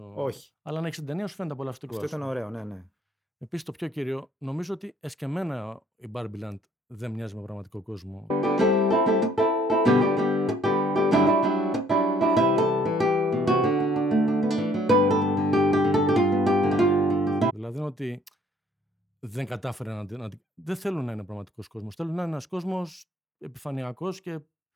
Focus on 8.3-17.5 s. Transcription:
Already playing: D3 G3 B3 G4
8.43 D3 G3 B3 G4
8.59 G3 C4 E4 A4
8.90 C4 E4 A4
9.06 G3 C4 E4 A4
9.22 muted nylon-string guitar stroke
9.38 C4 E4 A4
9.70 C4 E4 A4
9.85 G2 B2 D3 G3 B3 G4
10.01 D3 G3 B3 G4
10.17 D3 G3 B3 G4
10.49 muted nylon-string guitar stroke
10.64 D3 G3 B3 G4
10.96 D3 G3 B3 G4
11.11 G2 D3 F#3 G3 D4 E4
11.27 F#3 G3 D4 E4
11.43 F#3 G3 D4 E4
11.74 muted nylon-string guitar stroke
11.89 F#3 G3 D4 E4
12.21 F#3 G3 D4 E4
12.37 C3 E3 G3 E4
12.58 A4
12.85 E3
13.00 G4
13.32 B2
13.47 C3 F#4
13.64 D3 D4
13.80 D4
13.96 D4
14.11 A3
14.28 D4
14.43 B3
14.50 D4
14.58 E3
14.74 F#3
14.89 G2 D3 B3 D4 B4
15.11 A4
15.22 B3
15.37 D3
15.53 G4
15.73 G4
15.84 D3
15.94 A4
16.09 G4
16.16 G2 F4
16.32 B3
16.46 G4
16.63 D3
16.71 G4
16.79 F4
17.10 D3
17.27 G4
17.41 C3 E4

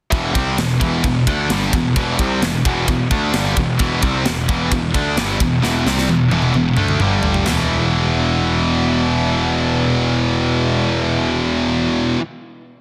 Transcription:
0.11 E1 E2 B2 E3, kick, ride
0.34 C2 C3 G3 C4, kick, ride
0.57 E1 E2 B2, snare, ride
0.80 E1 E2 B2 E3, kick, ride
1.04 E1 E2 B2, kick, ride
1.27 D2 D3 A3 D4, kick, ride
1.49 G1 G2 D3 G3, snare, ride
1.73 E1 E2 B2, kick, ride
1.96 E1 E2 B2 E3, kick, ride
2.19 C2 C3 G3 C4, kick, ride
2.42 E1 E2 B2, snare, ride
2.65 E1 E2 B2 E3, kick, ride
2.88 E1 E2 B2, kick, ride
3.11 D2 D3 A3 D4, kick, ride
3.33 G1 G2 D3 G3, snare, ride
3.57 E1 E2 B2, kick, ride
3.79 E1 E2 B2 E3, kick, ride
4.02 C2 C3 G3 C4, kick, ride
4.25 E1 E2 B2, snare, ride
4.48 E1 E2 B2 E3, kick, ride
4.71 E1 E2 B2, kick, ride
4.94 D2 D3 A3 D4, kick, ride
5.17 G1 G2 D3 G3, snare, ride
5.40 E1 E2 B2, kick, ride
5.62 E1 E2 B2 E3, snare
5.86 C2 C3 G3 C4, snare
5.98 snare
6.08 E1 E2 B2, high tom
6.31 E1 E2 B2 E3, high tom
6.42 mid tom
6.54 E1 E2 B2, mid tom
6.77 D2 D3 A3 D4, mid tom
6.88 mid tom
7.00 G1 G2 D3 G3, mid tom
7.23 floor tom
7.34 floor tom
7.44 E1 E2 B2, snare, floor tom, splash
7.48 E3

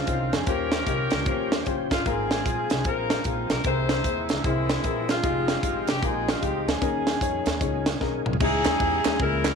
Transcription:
Already playing: C#3 D#3 G#3 C4 F4
0.07 C2 C#4 D#4 F4 C5, kick, closed hi-hat
0.33 F2 G#4, snare, closed hi-hat
0.46 D#2 D#3 F3 C#4 F4 G4 A#4 C5, kick, closed hi-hat
0.72 snare, closed hi-hat
0.86 C2 C#4 F4 G4 D#5, kick, closed hi-hat
1.11 C#2, snare, closed hi-hat
1.26 D#2 C#4 F4 G4 C5, kick, closed hi-hat
1.52 snare, closed hi-hat
1.66 F#1 C#4 F4 G4 C5, kick, closed hi-hat
1.91 G1 F4, kick, snare, closed hi-hat
2.06 G#1 G#2 F3 A#3 C4 F4 G#4 A#4, kick, closed hi-hat
2.31 snare, closed hi-hat
2.45 A#1 C4 F4 G#4 C5, kick, closed hi-hat
2.70 C2, snare, closed hi-hat
2.84 A#1 C4 D#4 F4 G#4 A#4 C5, kick, closed hi-hat
3.10 snare, closed hi-hat
3.24 A#1 C4 F4 G#4 C5, kick, closed hi-hat
3.50 B1 A#4, snare, closed hi-hat
3.64 C2 C3 E3 A#3 C4 D#4 E4 G#4 A#4 C5, kick, closed hi-hat
3.89 snare, closed hi-hat
4.04 D#2 C4 E4 G#4 C5, kick, closed hi-hat
4.29 C#2, snare, closed hi-hat
4.44 C2 G#3 A#3 C4 E4 G#4 C5, kick, closed hi-hat
4.69 snare, closed hi-hat
4.84 A#1 C4 E4 G#4 A#4, kick, closed hi-hat
5.09 G#3 C4 F4, snare, closed hi-hat
5.23 F1 F3 G#3 D#4 F4 G4 G#4, kick, closed hi-hat
5.48 snare, closed hi-hat
5.63 G1 D#4 F4 G4 G#4, kick, closed hi-hat
5.87 F1 G4, snare, closed hi-hat
6.03 A#1 C4 D#4 F4 G4 G#4 A#4, kick, closed hi-hat
6.28 F4, snare, closed hi-hat
6.41 C#2 D#4 F4 G4 G#4, kick, closed hi-hat
6.67 D2 C#4 G#4, snare, closed hi-hat
6.81 D#2 D#3 A#3 C#4 D#4 G#4 A#4, kick, closed hi-hat
7.07 snare, closed hi-hat
7.21 F2 C#4 D#4 G#4 C#5, kick, closed hi-hat
7.46 D#2, snare, closed hi-hat
7.61 C#2 C#4 D#4 G#4 C#5, kick, closed hi-hat
7.86 snare, closed hi-hat
8.00 B1 C#4 D#4 G#4 A#4, kick, snare
8.26 C2, mid tom
8.33 floor tom
8.40 C#2 C#3 E3 G#3 C#4 D#4 E4 G#4 D#5, kick, crash
8.65 D#2, snare, clap, ride
8.80 E2 G#3 C#4 D#4 E4 G4, kick, ride
9.04 D#2 G#3 C#4 D#4 E4 G#4, snare, clap, ride
9.19 C#2 C#3 D#3 G#3 A#3 C#4 E4 G#4 A#4, kick, ride
9.25 E3
9.44 snare, clap, ride

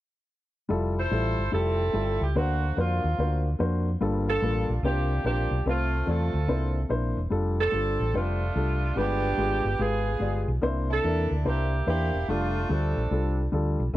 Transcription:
0.69 F1 G3 E4 F4 A4
0.98 E4 A4 C5
1.11 A1 G3 E4 F4 A4
1.38 G1
1.52 F1 G3 C4 E4 F4 G4 A4
1.93 G1 G3 E4 F4 A4
2.21 C#2 G4
2.35 D2 D3 A#3 C4 D4 F#4 C5
2.77 F2 A#3 C4 D4 F4 F#4 C5
3.04 D#2
3.18 D2 A#3 D4 F#4 C5
3.59 F2 A#3 D4 F#4 C5
4.01 G1 G2 G3 A#3 F4 A4
4.28 D4 F4 A4
4.42 A1 G3 A#3 F4 A4
4.69 A#1
4.83 C2 C3 A#3 D4 F4 G4 C5
5.24 A#1 A#3 D4 F4 G4 C5
5.51 B1
5.66 C2 C3 A3 C4 F4 C5
6.06 E2 A3 C4 F4 A4 D5
6.34 D2
6.48 C2 C3 A#3 D4 E4 C5
6.89 A#1 A#3 D4 E4 C5
7.17 E1
7.30 F1 G3 D4 F4 A4
7.59 C4 D4 A4
7.72 G1 G3 D4 F4 A4
8.00 A1
8.14 F1 G3 A3 D4 F4 C5
8.55 C2 G3 D4 F4 A4
8.96 G1 G2 G#3 B3 D4 F4 G4 B4
9.37 G#1 G#3 F4 G4 B4
9.65 G1
9.79 G#1 G#3 B3 F4 G4 G#4 B4
10.19 G1 G#3 F4 G4 D5
10.48 B1
10.62 C2 C3 A#3 D4 E4 C5
10.90 D4 E4 A4
11.03 E2 A#3 D4 E4 A#4
11.31 D2
11.44 C2 A#3 D4 E4 G4 C5
11.86 E2 A#3 D4 E4 G4 C5
12.14 E1
12.28 F1 G3 A3 D4 F4 A4
12.69 D2 G3 C4 D4 F4 A4
12.97 A#1
13.11 C2 G3 D4 F4 A4
13.52 D2 G3 D4 F4 A4
13.80 B1

